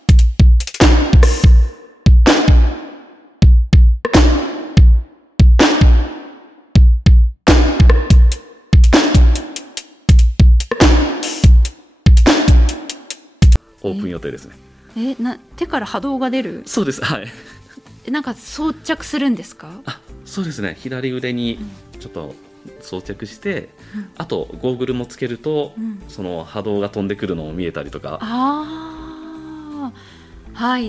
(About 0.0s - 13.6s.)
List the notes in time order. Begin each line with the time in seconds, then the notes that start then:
0.09 kick, closed hi-hat
0.19 closed hi-hat
0.40 kick
0.60 closed hi-hat
0.67 closed hi-hat
0.74 closed hi-hat
0.81 kick, snare, clap, closed hi-hat
1.13 kick
1.23 cross-stick, open hi-hat
1.44 kick
2.06 kick
2.27 snare, clap
2.48 kick
3.42 kick
3.73 kick
4.05 cross-stick
4.15 kick, snare, clap
4.77 kick
5.40 kick
5.60 snare, clap
5.81 kick
6.76 kick
7.06 kick
7.48 kick, snare, clap
7.80 kick
7.90 cross-stick
8.10 kick, closed hi-hat
8.32 closed hi-hat
8.73 kick
8.84 closed hi-hat
8.94 snare, clap
9.15 kick, closed hi-hat
9.36 closed hi-hat
9.56 closed hi-hat
9.77 closed hi-hat
10.09 kick, closed hi-hat
10.19 closed hi-hat
10.40 kick
10.60 closed hi-hat
10.71 cross-stick
10.81 kick, snare, clap, closed hi-hat
11.23 open hi-hat
11.44 kick, closed hi-hat
11.65 closed hi-hat
12.06 kick
12.17 closed hi-hat
12.27 snare, clap
12.48 kick, closed hi-hat
12.69 closed hi-hat
12.90 closed hi-hat
13.10 closed hi-hat
13.42 kick, closed hi-hat
13.52 closed hi-hat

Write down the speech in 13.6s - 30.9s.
オープン予定ですね。うん、え？な手から波動が出る？そうです。はい。なんか装着するんですか？あそうですね。左腕にちょっと装着して、うん、あとゴーグルもつけると、うん、その波動が飛んでくるのも見えたりとか。ああはい。